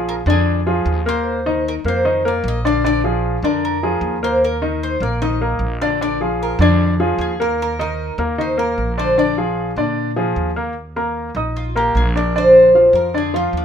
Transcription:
Already playing: A#1 F3 F4 G#4
0.09 A#4
0.26 F2 D3 D4 G#4 D5
0.67 F3 F4 G#4
0.86 D#2
1.06 A#3 A#4 C5
1.46 D#3 D#4 D#5
1.68 A#4
1.85 F2 A#3 A#4 C5
2.05 D#3 D#4 D#5
2.25 A#3 A#4 D5
2.44 A#1
2.48 D#5
2.65 D3 D4 D5 F5
2.84 D3 D4 D5
3.04 F3 F4 G#4
3.43 F2 D3 D4 A#4 D5
3.65 A#4
3.83 F3 F4 G#4
4.01 D#2
4.23 A#3 A#4 C5
4.44 A#4
4.62 D#3 D#4 D#5
4.83 C5
5.00 A#1 A#3 A#4 D5
5.22 D#3 D#4 D#5
5.41 A#3 A#4
5.59 A#1
5.81 D3 D4 D5 F5
6.01 D3 D4 D5
6.21 F3 F4 G#4
6.43 A#4
6.59 F2 D3 D4 G#4 D5
7.00 F3 F4 G#4
7.19 D#2 G#4
7.40 A#3 A#4
7.62 A#4
7.79 D#3 D#4 A#4 D#5
8.18 D#2 A#3 A#4
8.38 D#3 D#4 C5 D#5
8.57 A#3 A#4
8.78 A#1
8.98 D3 D4 C5 D5
9.18 D3 D4 D5
9.38 F3 F4 G#4
9.77 A#2 D3 D4 D5
10.16 F3 F4 G#4
10.36 D#2
10.56 A#3 A#4
10.96 A#3 A#4 A#5
11.35 A#1 D#4 D#5 D#6
11.56 F4
11.76 A#3 G4 A#4 A#5
11.95 A#1 G#4
12.15 D4 A#4 D5 D6
12.35 D3 D4 C5 D5
12.75 F3 F4 F5
12.93 F2 A#4
13.14 D3 D4 G#4 D5
13.34 F3 F4 F5
13.53 D#2
13.57 D4

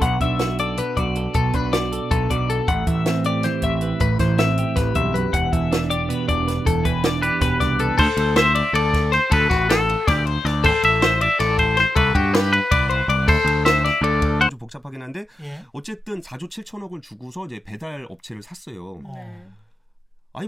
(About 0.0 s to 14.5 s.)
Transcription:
Already playing: D4 F#4
0.01 B1 B2 F#5, kick, closed hi-hat
0.21 B1 D4 E5, kick, closed hi-hat
0.39 F#4, snare, closed hi-hat
0.58 A4 D5, closed hi-hat
0.77 B2 B4, closed hi-hat
0.97 B1 F#4 D5, kick, closed hi-hat
1.15 A4, closed hi-hat
1.34 B1 B2 A4, kick, closed hi-hat
1.53 B1 D4 B4, kick, closed hi-hat
1.73 F#4 D5, snare, closed hi-hat
1.92 A4, closed hi-hat
2.11 B1 B2 A4, kick, closed hi-hat
2.30 B1 F#4 D5, kick, closed hi-hat
2.50 A4, closed hi-hat
2.68 A1 A2 F#5, kick, closed hi-hat
2.87 A1 E3 E5, kick, closed hi-hat
3.06 C4, snare, closed hi-hat
3.24 G4 D5, closed hi-hat
3.43 E3 C5, snare, closed hi-hat
3.62 A1 C4 E5, kick, closed hi-hat
3.81 B4, closed hi-hat
4.00 A1 A2 B4, kick, closed hi-hat
4.19 A1 E3 C5, kick, snare, closed hi-hat
4.38 C4 E5, snare, closed hi-hat
4.58 G4, closed hi-hat
4.76 A1 A2 B4, kick, snare, closed hi-hat
4.95 B1 G2 E5, kick, closed hi-hat
5.14 F#2 B4, closed hi-hat
5.33 E1 E2 F#5, kick, closed hi-hat
5.52 E1 E3 E5, kick, closed hi-hat
5.71 D4, snare, closed hi-hat
5.90 G4 D5, closed hi-hat
6.09 B2 B4, closed hi-hat
6.27 E1 D4 D5, kick, closed hi-hat
6.48 B4, snare, closed hi-hat
6.65 E1 E2 A4, kick, closed hi-hat
6.83 E1 E3 B4, kick, closed hi-hat
7.04 D4 D5, snare, closed hi-hat
7.22 G4 B4, closed hi-hat
7.41 E1 B2 B4, kick, snare, closed hi-hat
7.60 C2 D4 D5, kick, snare, closed hi-hat
7.79 A4 B4, closed hi-hat
7.98 D2 A4 C5, kick, crash
8.17 D2, ride
8.36 C5 E5, snare, ride
8.55 D5, ride
8.73 D2 A4 D5, ride
8.94 kick, snare, ride
9.12 C5, snare, ride
9.31 D2 A4 B4, kick, ride
9.50 A1 F#4, kick, snare, ride
9.70 A4, snare, ride
9.89 ride
10.07 D2 D5, kick, snare, ride
10.26 C5, ride
10.45 D2 D5, snare, ride
10.64 A1 A4 C5, kick, crash
10.83 A1 E5, ride
11.02 C5, snare, ride
11.21 D5 E5, ride
11.39 A1 A4 D5, snare, ride
11.58 C5, kick, ride
11.77 C5, snare, ride
11.96 C2 A4 B4, kick, ride
12.15 G2 F#4 G4, kick, ride
12.34 G4 B4, snare, ride
12.53 B4, ride
12.71 C2 D5, kick, ride
12.90 C5, ride
13.08 C2 D5, ride
13.28 D2 A4 C5, kick, crash
13.45 D2, ride
13.65 C5 E5, snare, ride
13.85 D5, snare, ride
14.01 D2 A4 D5, ride
14.22 kick, ride
14.41 C5 F#5, ride

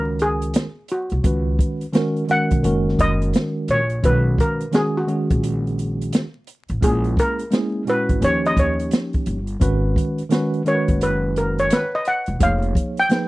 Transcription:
Already playing: C#2 D#3 G#3 C#4 F#4 A#4
0.19 G#4, closed hi-hat
0.42 closed hi-hat
0.54 snare, closed hi-hat
0.88 F#4, closed hi-hat
1.10 C2, closed hi-hat
1.23 C#2 D#3 G#3 C#4 F#4 B4, kick, closed hi-hat
1.59 kick, closed hi-hat
1.81 closed hi-hat
1.92 D#3 G#3 C#4 F#4 A#4, snare, closed hi-hat
2.16 closed hi-hat
2.27 D#3 G#3 C#4 F#4 A#4 F#5, closed hi-hat
2.51 B1, kick, closed hi-hat
2.63 F#1 D#3 G#3 C#4 F#4 A#4, closed hi-hat
2.88 snare
2.99 F#1 D#5, kick, closed hi-hat
3.22 closed hi-hat
3.33 snare, closed hi-hat
3.68 A#1 C#5, closed hi-hat
3.90 closed hi-hat
4.02 B1 D#3 G#3 C#4 F#4 B4, kick, closed hi-hat
4.38 A#4, kick, closed hi-hat
4.60 closed hi-hat
4.71 D#3 G#3 C#4 F#4 G#4, snare, closed hi-hat
4.97 F#4
5.07 D#3 G#3 C#4 F#4 G#4, closed hi-hat
5.30 A#1, kick, closed hi-hat
5.44 closed hi-hat
5.67 closed hi-hat
5.79 closed hi-hat
6.01 closed hi-hat
6.12 snare, closed hi-hat
6.47 closed hi-hat
6.68 A1, closed hi-hat
6.81 A#1 G#3 A#3 C#4 E4 G#4, kick, closed hi-hat
7.04 closed hi-hat
7.17 A#4, kick, closed hi-hat
7.39 closed hi-hat
7.51 G#3 A#3 C#4 E4 G#4, snare, closed hi-hat
7.85 A#2 G#3 C#4 E4 F#4, closed hi-hat
7.90 B4
8.09 G#1, kick, closed hi-hat
8.21 D#2 F3 A#3 C#4 D#4 G4 C#5, closed hi-hat
8.45 D#5, closed hi-hat
8.57 D#2 C#5, kick, closed hi-hat
8.80 closed hi-hat
8.91 snare, closed hi-hat
9.13 kick, closed hi-hat
9.26 G1, closed hi-hat
9.47 closed hi-hat
9.60 G#1 D#3 G#3 C#4 F#4 B4, kick, closed hi-hat
9.96 kick, closed hi-hat
10.18 closed hi-hat
10.29 D#3 G#3 C#4 F#4 B4, snare, closed hi-hat
10.54 closed hi-hat
10.65 D#3 G#3 C#4 F#4 A#4 C#5, closed hi-hat
10.75 B4
10.88 F#1, kick, closed hi-hat
11.01 B4, closed hi-hat
11.36 A#4, closed hi-hat
11.58 C#5, closed hi-hat
11.70 B4, snare, closed hi-hat
11.95 D#5
12.05 F#5, closed hi-hat
12.26 E1, closed hi-hat
12.39 F1 F3 A#3 D#4 G#4 C#5 F5, kick, closed hi-hat
12.62 closed hi-hat
12.75 kick, closed hi-hat
12.97 G5, closed hi-hat
13.09 F3 A#3 D#4 G#4 B4, snare, closed hi-hat

